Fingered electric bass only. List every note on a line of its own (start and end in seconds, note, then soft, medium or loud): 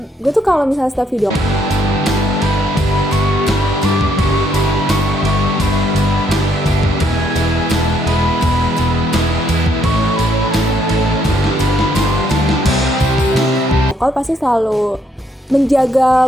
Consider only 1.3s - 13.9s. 1.35 1.59 G1 medium
1.70 1.94 G1 medium
2.07 2.30 G1 medium
2.42 2.65 G1 medium
2.77 3.00 G1 medium
3.12 3.36 G1 medium
3.47 3.71 G1 medium
3.83 4.06 G2 medium
4.19 4.42 G1 loud
4.54 4.77 G1 medium
4.89 5.12 G1 medium
5.23 5.46 G1 medium
5.60 5.83 G1 medium
5.95 6.18 G1 medium
6.29 6.52 G1 medium
6.65 6.89 G1 medium
7.01 7.24 E1 medium
7.35 7.59 E1 medium
7.71 7.94 E1 medium
8.06 8.30 E1 medium
8.43 8.66 E1 loud
8.79 9.02 E1 medium
9.14 9.37 E1 medium
9.49 9.72 E2 loud
9.84 10.07 A1 medium
10.19 10.42 A1 medium
10.55 10.78 A1 medium
10.90 11.13 A1 medium
11.25 11.48 G1 medium
11.60 11.83 G1 medium
11.96 12.19 G1 medium
12.31 12.54 D2 medium
12.65 12.88 C2 medium
13.01 13.23 C2 medium
13.35 13.58 C3 medium
13.71 13.91 C2 medium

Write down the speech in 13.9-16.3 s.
call pasti selalu menjaga